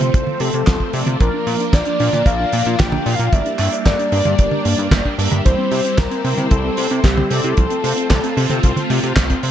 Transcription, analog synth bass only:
0.01 C3
0.14 C2
0.40 C3
0.54 C3
0.67 C2
0.94 C3
1.07 C3
1.21 A#1
1.47 A#2
1.73 A#1
2.00 A#2
2.13 A#2
2.26 A#1
2.53 A#2
2.66 A#2
2.80 A#1
3.06 A#2
3.19 A#2
3.33 G1
3.59 G2
3.86 G1
4.12 G2
4.25 G2
4.39 G1
4.65 G2
4.79 G2
4.91 G1
5.18 G2
5.32 G2
5.46 C2
5.72 C3
5.98 C2
6.25 C3
6.38 C3
6.51 C2
6.78 C3
6.91 C3
7.04 C2
7.31 C3
7.44 C3
7.58 C2
7.84 C3
8.11 C2
8.37 C3
8.50 C3
8.64 C2
8.90 C3
9.03 C3
9.16 C2
9.43 C3

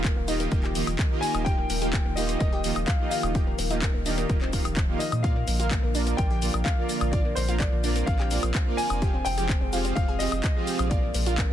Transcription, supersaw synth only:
0.28 D#3 A#3 D#4 F4 G4 D#5
0.52 D#3 A#3 D#4 F4 G4 D#5
0.75 D#3 A#3 D#4 F4 G4 D#5
1.11 D#3 A#3 D#4 F4 G4 D#5
1.46 D#3 A#3 D#4 F4 G4 D#5
1.82 D#3 A#3 D#4 F4 G4 F5
2.17 D#3 A#3 D#4 F4 G4 D#5
2.40 D#3 A#3 D#4 F4 G4 D#5
2.64 D#3 A#3 D#4 F4 G4 D#5
3.00 D#3 A#3 D#4 F4 G4 D#5
3.35 D#3 A#3 D#4 F4 G4 D#5
3.70 D#3 A#3 D#4 F4 G4 F5
4.06 D#3 A#3 D#4 F4 G4 D#5
4.29 D#3 A#3 D#4 F4 G4 D#5
4.53 D#3 A#3 D#4 F4 G4 F5
4.89 D#3 A#3 D#4 F4 G4 F5
5.24 A#3 F4 A#4 D5
5.59 A#3 F4 A#4 F5
5.95 A#3 F4 A#4 D5
6.18 A#3 F4 A#4 D5
6.42 A#3 F4 A#4 D5
6.78 A#3 F4 A#4 D5
7.13 A#3 F4 A#4 D5
7.48 A#3 F4 A#4 F5
7.84 A#3 F4 A#4 D5
8.07 A#3 F4 A#4 D5
8.31 A#3 F4 A#4 D5
8.67 A#3 F4 A#4 D5
9.02 F3 C4 F4 G4 G#4 F5
9.38 F3 C4 F4 G4 G#4 G5
9.73 F3 C4 F4 G4 G#4 F5
9.96 F3 C4 F4 G4 G#4 F5
10.20 F3 C4 F4 G4 G#4 F5
10.56 F3 C4 F4 G4 G#4 F5
10.91 A#3 F4 A#4 D5
11.26 A#3 F4 A#4 F5

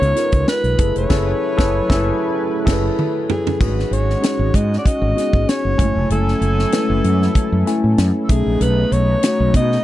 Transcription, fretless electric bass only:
0.02 C#2
0.33 C#2
0.64 B1
0.79 F#1
0.96 F1
1.10 F#1
1.59 F#1
1.90 F#1
2.67 F#1
3.60 G#1
3.91 G#1
4.39 G#1
4.54 G#2
5.02 G#1
5.34 G#1
5.65 F#1
5.79 F#1
5.95 F1
6.10 F#1
6.41 F#1
6.90 F#1
7.04 F#2
7.52 F#2
7.84 A2
7.98 F#2
8.29 B1
8.46 A#1
8.61 B1
8.92 B1
9.40 B1
9.54 B2

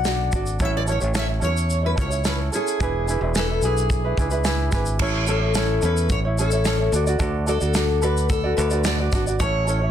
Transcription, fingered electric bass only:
Already playing: B1
0.32 G#1
0.60 A1
1.02 A1
1.42 E2
1.98 C#2
2.80 E1
3.21 E1
3.62 B1
4.18 C#2
4.73 G#1
5.00 A1
5.83 E2
6.10 A1
6.92 D2
7.20 D2
7.61 D2
8.58 D2
9.13 G#1
9.40 A1

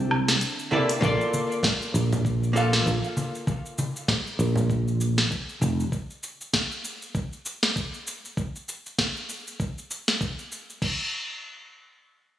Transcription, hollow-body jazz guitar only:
0.71 C3 A#3 E4 A4 D5
1.01 A#3 F4 A4 D5
2.53 A#3 F4 A4
2.57 F5

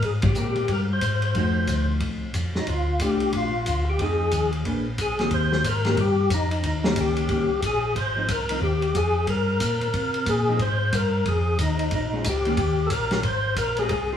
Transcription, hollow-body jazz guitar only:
0.36 G#3 C4 G4 A#4
1.35 F3 A3 D#4 F#4
3.01 A3 D4 F4
4.00 F3 C4 D#4 G#4
4.66 A#3 D4 G#4 B4
5.20 D#3 A#3 C4 G4
5.85 D#3 A#3 C4 G4
6.84 D#3 A#3 C#4 G4
7.30 D#3 A#3 C#4 G4
8.16 F3 C4 D#4
8.50 F3 C4 D#4
10.48 F3 C4 D#4 G#4
12.13 G#3 C#4 F4
12.46 D#3 A#3 C#4 G4
13.78 G#3 C4 G4 A#4

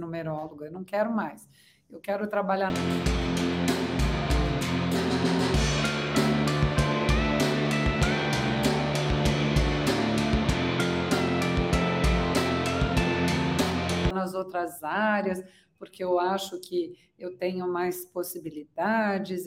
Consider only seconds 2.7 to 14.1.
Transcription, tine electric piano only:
Already playing: F2
3.05 F2
3.68 F2
3.99 D2
4.29 D3
4.60 F2
4.92 F2
5.53 D2
5.85 D2
6.17 D2
6.46 D2
6.78 D2
7.09 D2
7.40 D2
8.01 D2
8.32 C2
8.63 D2
8.94 D2
9.26 D2
9.56 D2
9.86 A2
10.16 D2
10.49 F2
10.80 F2
11.10 F2
11.42 F2
11.73 F2
12.04 F2
12.35 F2
12.97 F2
13.28 D2
13.59 F2
13.89 F2

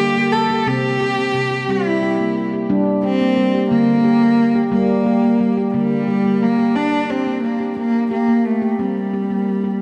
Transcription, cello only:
Already playing: G4
0.32 A4
0.67 G4
1.70 E4
3.04 C4
3.70 A#3
4.73 A#3
5.75 G3
6.43 A#3
6.75 D4
7.10 C4
7.44 A#3
7.79 A#3
8.12 A#3
8.45 A3
8.80 G3

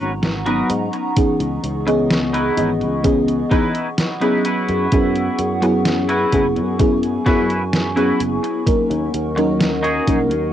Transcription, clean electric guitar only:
Already playing: F#4 A#4 B4 C#5
0.46 F#4 A#4 B4 D#5
0.93 muted clean electric guitar stroke
1.86 muted clean electric guitar stroke
2.10 muted clean electric guitar stroke
2.33 D#4 E4 B4
3.04 muted clean electric guitar stroke
3.51 D#4 E4 B4
4.21 D#4 E4 B4
4.45 E4 F#4 B4
5.62 muted clean electric guitar stroke
5.85 muted clean electric guitar stroke
6.09 E4 F#4 B4
6.79 muted clean electric guitar stroke
7.26 E4 F#4 B4
7.96 E4 F#4 B4
8.43 muted clean electric guitar stroke
9.36 muted clean electric guitar stroke
9.60 muted clean electric guitar stroke
9.83 D#4 F#4 G#4

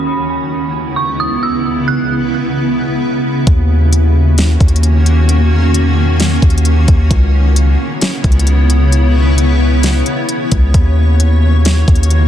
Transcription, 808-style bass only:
3.47 D#2
4.61 D#2
5.52 E2
6.42 D#2
6.88 D#2
7.11 C#2
8.24 C#2
10.52 C#2
10.74 D#2
11.88 D#2

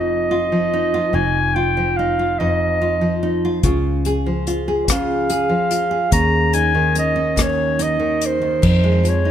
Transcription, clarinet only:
Already playing: D#5
1.15 G#5
1.55 G5
1.97 F5
2.39 D#5
4.91 F5
6.13 A#5
6.54 G#5
6.99 D#5
7.42 C#5
7.83 D#5
8.26 C5
8.68 C5
9.09 C#5

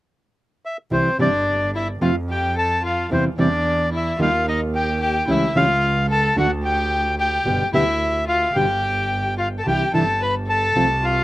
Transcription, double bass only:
0.91 C2
1.19 G1
2.00 F2
3.10 E2
3.37 E2
4.20 D#2
5.28 C#2
5.55 C#2
6.37 D2
7.46 G1
7.73 D2
8.56 G1
9.66 C2
9.94 G1
10.76 C2

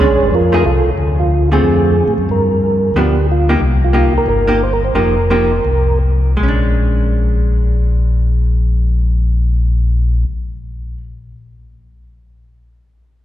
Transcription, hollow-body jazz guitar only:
0.00 G#3 C#4 D4
0.52 F3 A3 D#4 G#4
1.52 D3 A3 C4 F4
2.96 F3 B3 D4
3.49 A#3 D#4 G4
3.93 A#3 D#4 G4
4.47 A#3 D#4 G4
4.95 F3 A#3 D#4 G4
5.30 F3 A#3 D#4 G4
6.37 G#3
6.43 C#4
6.48 D4

